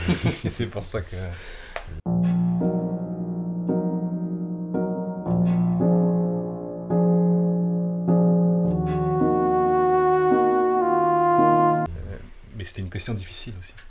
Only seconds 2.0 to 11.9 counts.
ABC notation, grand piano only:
X:1
M:3/4
L:1/8
Q:1/4=55
K:Ebm
V:1 name="Grand piano"
B,,, [G,EB]2 [G,EB]2 [G,EB] | B,,, [F,=DA]2 [F,DA]2 [F,DA] | E,, [E,B,E]2 [E,B,E]2 [E,B,E] |]